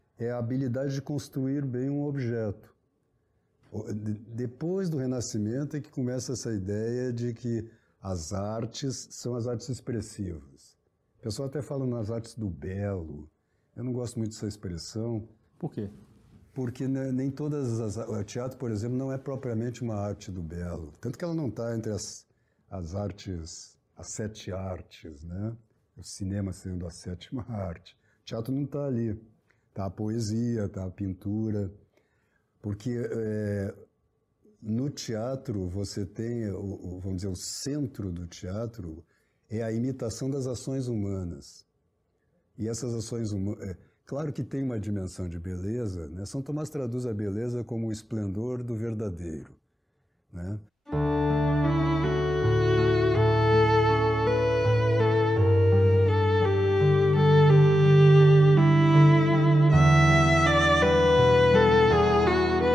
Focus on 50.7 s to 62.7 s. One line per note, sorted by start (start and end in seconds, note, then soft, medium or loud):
50.91 54.82 D2 soft
50.91 51.66 D4 soft
51.30 52.03 A3 soft
51.64 53.88 C#4 soft
51.64 52.05 E4 soft
52.03 52.76 A3 soft
52.03 53.17 F#4 medium
52.43 53.14 A2 soft
52.77 53.52 A3 soft
53.15 54.63 A2 soft
53.15 54.28 A4 medium
53.53 54.25 A3 soft
53.89 55.40 C#4 soft
54.26 54.98 A3 soft
54.26 55.02 B4 medium
54.65 55.41 A2 soft
54.99 55.39 A3 soft
54.99 55.38 A4 medium
55.36 59.26 G2 soft
55.36 56.10 A#4 soft
55.72 56.40 G3 soft
56.06 58.18 D4 soft
56.06 56.46 A4 medium
56.42 57.15 G3 soft
56.42 57.15 G4 medium
56.80 57.49 D3 soft
57.16 57.83 G3 soft
57.16 57.51 A4 medium
57.50 58.93 D3 soft
57.50 58.59 G4 medium
57.84 58.55 G3 soft
58.19 60.44 D4 soft
58.56 59.31 G3 soft
58.56 59.72 E4 medium
58.94 59.76 D3 soft
59.33 60.08 G3 soft
59.72 61.89 E2 soft
59.72 60.47 E5 medium
60.09 60.81 G3 soft
60.45 62.61 D4 soft
60.45 60.84 D5 medium
60.82 61.52 G3 soft
60.82 61.56 B4 medium
61.17 61.93 B2 soft
61.53 61.93 G3 soft
61.53 61.93 A4 medium
61.90 62.74 E2 soft
61.90 62.28 G#4 medium
62.25 62.74 B3 soft
62.25 62.62 F#4 medium
62.62 62.74 D4 soft
62.62 62.74 B4 medium